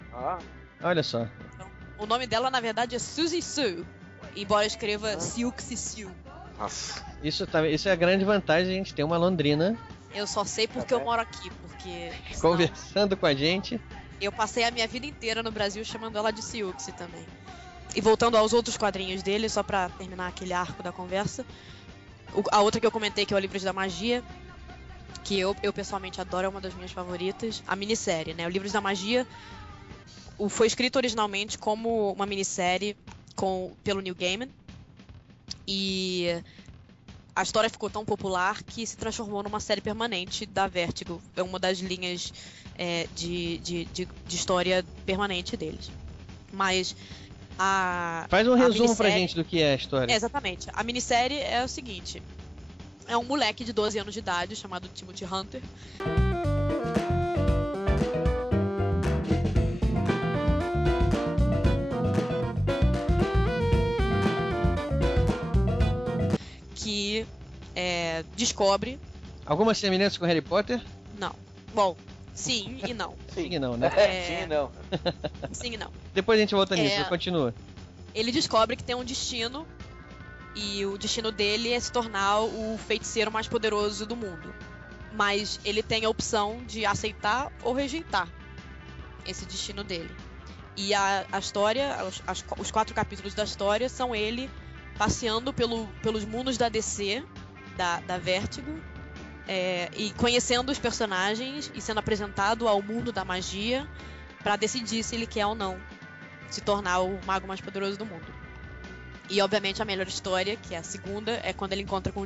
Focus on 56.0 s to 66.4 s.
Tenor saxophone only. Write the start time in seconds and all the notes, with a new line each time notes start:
Already playing: G4
56.32 F4
56.44 D4
56.79 A#3
56.97 F4
57.36 D4
57.74 G3
58.00 B3
58.52 G3
60.08 G4
60.35 D4
60.61 F4
61.13 D4
61.40 D4
61.65 C#4
61.92 B3
62.69 C#4
62.83 D4
63.08 F4
63.21 G4
63.46 B4
63.60 A#4
63.99 G4
64.51 F4
64.77 D4
64.90 C#4
65.16 B3
65.43 A#3
65.55 G3
65.68 B3